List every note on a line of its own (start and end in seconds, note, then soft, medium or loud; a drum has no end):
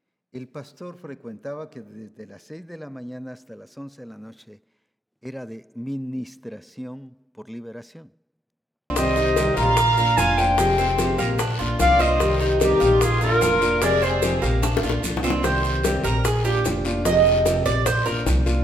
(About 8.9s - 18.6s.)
8.90 9.51 C2 medium
8.90 9.15 C4 medium
8.96 9.36 C3 medium
8.96 9.36 D#3 medium
8.96 9.36 G3 medium
8.96 9.37 C4 medium
8.96 9.37 G4 medium
8.96 9.53 C5 medium
8.96 9.54 D#5 medium
8.96 high bongo medium
8.96 long guiro medium
8.96 maracas medium
9.16 9.55 D#4 medium
9.16 high bongo soft
9.16 maracas soft
9.36 9.56 C3 medium
9.36 9.56 D#3 medium
9.36 9.57 G3 medium
9.36 9.56 C4 medium
9.36 9.55 G4 medium
9.36 high bongo medium
9.36 short guiro medium
9.36 maracas medium
9.56 10.13 A#1 medium
9.56 9.77 G3 soft
9.56 9.77 C4 soft
9.56 9.96 F4 medium
9.56 9.76 G4 soft
9.56 10.13 F5 medium
9.56 10.19 A#5 loud
9.56 high bongo soft
9.56 short guiro medium
9.56 maracas soft
9.77 muted nylon-string guitar stroke medium
9.77 high bongo medium
9.77 long guiro medium
9.77 maracas medium
9.97 10.17 A#3 soft
9.97 10.17 D4 soft
9.97 10.17 F4 soft
9.97 10.17 A#4 medium
9.97 maracas soft
10.17 11.13 F1 medium
10.17 10.37 F3 medium
10.17 10.37 A#3 medium
10.17 10.37 D4 medium
10.17 10.57 F4 medium
10.17 10.37 F4 medium
10.17 10.37 F5 medium
10.17 10.39 G#5 loud
10.17 high bongo soft
10.17 low bongo medium
10.17 short guiro medium
10.17 maracas medium
10.37 10.58 A#3 soft
10.37 10.58 D4 medium
10.37 10.57 F4 medium
10.37 11.18 C5 medium
10.37 11.19 G5 medium
10.37 high bongo soft
10.37 short guiro medium
10.37 maracas soft
10.58 10.97 C3 medium
10.58 10.97 F3 medium
10.58 10.78 G#3 medium
10.58 10.98 G#3 medium
10.58 10.98 C4 medium
10.58 10.98 G4 medium
10.58 high bongo medium
10.58 long guiro medium
10.58 maracas medium
10.78 11.18 C4 medium
10.78 high bongo soft
10.78 maracas soft
10.98 11.18 C3 medium
10.98 11.18 F3 medium
10.98 11.18 G#3 medium
10.98 11.18 C4 medium
10.98 11.17 G4 medium
10.98 high bongo medium
10.98 short guiro medium
10.98 maracas medium
11.18 11.57 A#1 medium
11.18 11.39 G#3 soft
11.18 11.38 A#3 medium
11.18 11.38 C4 soft
11.18 11.38 G4 medium
11.18 high bongo soft
11.18 short guiro medium
11.18 maracas soft
11.39 11.59 D4 medium
11.39 muted nylon-string guitar stroke medium
11.39 high bongo medium
11.39 long guiro medium
11.39 maracas medium
11.59 11.79 A#1 medium
11.59 11.78 A#3 soft
11.59 11.78 D4 medium
11.59 11.79 F4 medium
11.59 11.98 F4 medium
11.59 maracas soft
11.78 12.75 C2 medium
11.78 11.98 F3 medium
11.78 11.99 A#3 medium
11.78 11.98 D4 medium
11.78 11.98 F4 medium
11.78 11.99 D5 medium
11.78 12.02 F5 loud
11.78 high bongo soft
11.78 low bongo medium
11.78 short guiro medium
11.78 maracas medium
11.99 12.20 A#3 medium
11.99 12.39 C4 medium
11.99 12.19 D4 medium
11.99 12.19 F4 medium
11.99 12.41 C5 medium
11.99 12.41 D#5 loud
11.99 high bongo soft
11.99 short guiro medium
11.99 maracas soft
12.20 12.59 C3 medium
12.20 12.59 D#3 medium
12.20 12.60 G3 medium
12.20 12.60 C4 medium
12.20 12.60 G4 medium
12.20 high bongo medium
12.20 long guiro medium
12.20 maracas medium
12.40 12.80 D#4 medium
12.40 high bongo soft
12.40 maracas soft
12.60 12.80 C3 medium
12.60 12.80 D#3 medium
12.60 12.80 G3 medium
12.60 12.80 C4 medium
12.60 12.99 D#4 medium
12.60 12.80 G4 medium
12.60 13.04 G4 medium
12.60 high bongo medium
12.60 short guiro medium
12.60 maracas medium
12.80 13.38 A#1 medium
12.80 13.01 G3 soft
12.80 13.01 C4 soft
12.80 13.20 F4 medium
12.80 13.00 G4 medium
12.80 high bongo soft
12.80 short guiro medium
12.80 maracas soft
13.01 13.21 F4 medium
13.01 13.22 G#4 medium
13.01 muted nylon-string guitar stroke medium
13.01 high bongo medium
13.01 long guiro medium
13.01 maracas medium
13.21 13.41 A#3 soft
13.21 13.41 D4 soft
13.21 13.41 F4 soft
13.21 13.78 F4 medium
13.21 13.41 A#4 medium
13.21 13.85 A#4 loud
13.21 maracas soft
13.41 14.37 F1 medium
13.41 13.61 F3 medium
13.41 13.61 A#3 soft
13.41 13.61 D4 medium
13.41 13.80 F4 medium
13.41 13.60 F4 medium
13.41 high bongo soft
13.41 low bongo medium
13.41 short guiro medium
13.41 maracas medium
13.61 13.82 A#3 medium
13.61 13.81 D4 medium
13.61 13.81 F4 medium
13.61 high bongo soft
13.61 short guiro medium
13.61 maracas soft
13.82 14.21 C3 medium
13.82 14.21 F3 medium
13.82 14.01 G#3 medium
13.82 14.22 G#3 medium
13.82 14.22 C4 medium
13.82 14.22 G4 medium
13.82 14.02 G#4 medium
13.82 14.05 D5 loud
13.82 high bongo medium
13.82 long guiro medium
13.82 maracas medium
14.02 14.41 C4 medium
14.02 14.43 G#4 medium
14.02 14.43 C5 medium
14.02 high bongo soft
14.02 maracas soft
14.22 14.42 C3 medium
14.22 14.42 F3 medium
14.22 14.42 G#3 medium
14.22 14.42 C4 medium
14.22 14.41 G4 medium
14.22 high bongo medium
14.22 short guiro medium
14.22 maracas medium
14.42 14.80 A#1 medium
14.42 14.62 G#3 soft
14.42 14.62 A#3 medium
14.42 14.62 C4 soft
14.42 14.62 G4 soft
14.42 high bongo soft
14.42 short guiro medium
14.42 maracas soft
14.62 14.82 D4 medium
14.62 muted nylon-string guitar stroke medium
14.62 high bongo loud
14.62 long guiro medium
14.62 maracas medium
14.77 high bongo loud
14.82 15.01 A#1 medium
14.82 15.02 A#3 soft
14.82 15.03 D4 soft
14.82 15.02 F4 soft
14.82 15.22 F4 medium
14.82 maracas soft
14.90 high bongo medium
15.02 15.22 F3 medium
15.02 15.23 A#3 medium
15.02 15.22 D4 medium
15.02 15.21 F4 medium
15.02 short guiro medium
15.02 maracas medium
15.17 low bongo loud
15.22 15.43 A#3 medium
15.22 15.43 C4 medium
15.22 15.43 D4 medium
15.22 15.42 F4 medium
15.22 short guiro medium
15.22 maracas soft
15.30 low bongo loud
15.42 15.82 C3 medium
15.42 15.83 D#3 medium
15.42 15.83 G3 medium
15.42 15.83 C4 medium
15.42 15.83 G4 medium
15.42 16.00 C5 medium
15.42 high bongo medium
15.42 long guiro medium
15.42 maracas medium
15.64 high bongo soft
15.64 maracas soft
15.83 16.03 C3 medium
15.83 16.03 D#3 medium
15.83 16.04 G3 medium
15.83 16.04 C4 medium
15.83 16.03 G4 medium
15.83 high bongo medium
15.83 short guiro medium
15.83 maracas medium
16.04 16.61 A#1 medium
16.04 16.24 G3 soft
16.04 16.24 C4 soft
16.04 16.23 G4 soft
16.04 16.24 A#4 medium
16.04 high bongo soft
16.04 short guiro medium
16.04 maracas soft
16.24 16.44 G#4 medium
16.24 muted nylon-string guitar stroke medium
16.24 high bongo medium
16.24 long guiro medium
16.24 maracas medium
16.44 16.64 A#3 soft
16.44 16.64 D4 soft
16.44 16.64 F4 medium
16.44 16.64 G4 medium
16.44 maracas soft
16.64 17.60 F1 medium
16.64 16.84 F3 soft
16.64 16.84 A#3 medium
16.64 16.84 D4 medium
16.64 16.84 F4 medium
16.64 high bongo soft
16.64 low bongo medium
16.64 short guiro medium
16.64 maracas medium
16.85 17.05 A#3 medium
16.85 17.05 D4 medium
16.85 17.04 F4 medium
16.85 high bongo soft
16.85 short guiro medium
16.85 maracas soft
17.05 17.44 C3 medium
17.05 17.44 F3 medium
17.05 17.45 G#3 medium
17.05 17.45 C4 medium
17.05 17.45 G4 medium
17.05 17.62 D#5 medium
17.05 high bongo medium
17.05 long guiro medium
17.05 maracas medium
17.26 high bongo soft
17.26 maracas soft
17.45 17.65 C3 medium
17.45 17.65 F3 medium
17.45 17.65 G#3 medium
17.45 17.65 C4 medium
17.45 17.64 G4 medium
17.45 high bongo medium
17.45 short guiro medium
17.45 maracas medium
17.65 18.03 A#1 medium
17.65 17.85 G#3 soft
17.65 17.85 C4 soft
17.65 17.85 G4 soft
17.65 17.85 D5 medium
17.65 high bongo soft
17.65 short guiro medium
17.65 maracas soft
17.86 18.05 C5 medium
17.86 muted nylon-string guitar stroke medium
17.86 high bongo medium
17.86 long guiro medium
17.86 maracas medium
18.05 18.25 A#1 medium
18.05 18.25 A#3 soft
18.05 18.25 D4 soft
18.05 18.25 F4 medium
18.05 18.25 A#4 medium
18.05 maracas soft
18.26 18.63 C2 medium
18.26 18.45 F3 soft
18.26 18.45 A#3 medium
18.26 18.45 D4 medium
18.26 18.45 F4 medium
18.26 high bongo soft
18.26 low bongo medium
18.26 short guiro medium
18.26 maracas medium
18.46 18.63 A#3 medium
18.46 18.63 D4 medium
18.46 18.63 F4 medium
18.46 high bongo soft
18.46 short guiro medium
18.46 maracas soft